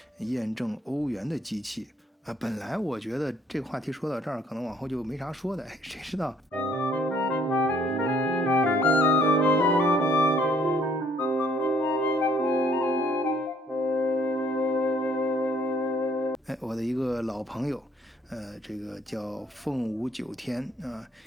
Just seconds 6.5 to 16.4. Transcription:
<<
  \new Staff \with { instrumentName = "Flute" } { \time 3/4 \key c \minor \tempo 4 = 151 ees'''8 d'''8 c'''8 bes''8 c'''8 g''8 | aes''8. bes''16 aes''4 g''8 f''8 | f'''8 ees'''8 d'''8 c'''8 b''8 d'''8 | d'''4 c'''4 r4 |
ees'''8 d'''8 c'''8 bes''8 c'''8 g''8 | aes''8. bes''16 aes''4 g''8 f''8 | c''2.~ | c''2. | }
  \new Staff \with { instrumentName = "Oboe" } { \time 3/4 \key c \minor ees''8 d''8 c''8 bes'8 c''8 g'8 | aes'8. bes'16 aes'4 g'8 f'8 | f''8 ees''8 d''8 c''8 b'8 d''8 | d''4 c''4 r4 |
c''4 c''2 | c''4 c''4 c''8 r8 | c''2.~ | c''2. | }
  \new Staff \with { instrumentName = "Clarinet" } { \time 3/4 \key c \minor c'2.~ | c'2. | c'4 c'4 d'4 | c'4 g'8 f'8 ees'8 d'8 |
g'2. | f'2 ees'8 r8 | ees'2.~ | ees'2. | }
  \new Staff \with { instrumentName = "French horn" } { \clef bass \time 3/4 \key c \minor g,8 c8 ees8 g8 ees8 c8 | f,8 aes,8 c8 f8 c8 aes,8 | ees4 ees4 f4 | ees4 ees4. r8 |
c'4 ees'4 ees'4 | c'4 c'8 d'8 ees'8 r8 | c'2.~ | c'2. | }
  \new Staff \with { instrumentName = "Bassoon" } { \clef bass \time 3/4 \key c \minor c2.~ | c2. | c4 aes,4 g,4 | c2~ c8 r8 |
c2.~ | c2~ c8 r8 | c2.~ | c2. | }
>>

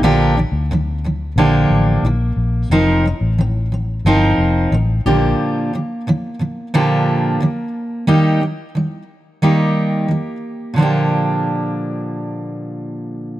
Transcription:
<<
  \new Staff \with { instrumentName = "Steel-string acoustic guitar" } { \clef bass \time 4/4 \key bes \major \tempo 4 = 90 <bes, d f bes d' g'>8 <bes, d f>8 <bes, d f>8 <bes, d f>8 <d f bes d' g'>4 <bes, d f>8 r8 | <f c' ees' bes'>8 <f c'>8 <f c'>8 <f c'>8 <f c' ees' bes'>4 <f c'>8 <bes, d f bes d' g'>8~ | <bes, d f bes d' g'>8 <bes, d f>8 <bes, d f>8 <bes, d f>8 <bes, d f bes d' g'>4 <bes, d f>8 r8 | <ees g bes ees' g'>8 <ees g>8 <ees g>8 r8 <ees g bes ees' g'>4 <ees g>8 r8 |
<bes, d f bes d' g'>1 | }
  \new Staff \with { instrumentName = "Fingered electric bass" } { \clef bass \time 4/4 \key bes \major bes,,8. d,4~ d,16 bes,,8 a,,8 bes,,8 bes,,8 | f,,8. a,,4~ a,,16 g,,8 f,,8 a,,8 bes,,8 | r1 | r1 |
r1 | }
>>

